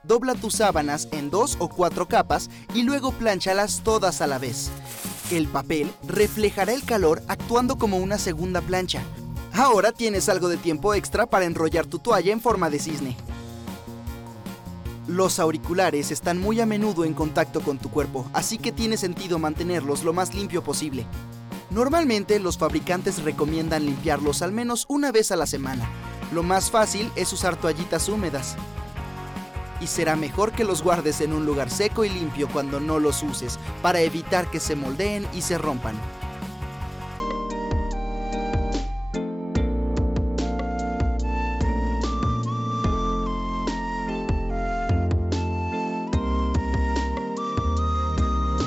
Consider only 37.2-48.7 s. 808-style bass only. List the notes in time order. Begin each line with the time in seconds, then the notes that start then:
Already playing: D#1
37.71 D#1
38.54 F1
39.55 A#1
39.97 A#1
41.00 A#1
41.61 A#1
42.23 A#2
42.85 F1
44.29 F1
44.69 D#1
44.89 F2
46.13 C2
46.55 C2
47.57 D#2
48.18 C2
48.60 C3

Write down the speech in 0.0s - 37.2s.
Dobla tus sábanas en dos o cuatro capas y luego planchalas todas a la vez. El papel reflejará el calor actuando como una segunda plancha. Ahora tienes algo de tiempo extra para enrollar tu toalla en forma de cisne. Los auriculares están muy a menudo en contacto con tu cuerpo, así que tiene sentido mantenerlos lo más limpio posible. Normalmente los fabricantes recomiendan limpiarlos al menos una vez a la semana. Lo más fácil es usar toallitas húmedas. Y será mejor que los guardes en un lugar seco y limpio cuando no los uses, para evitar que se moldeen y se rompan.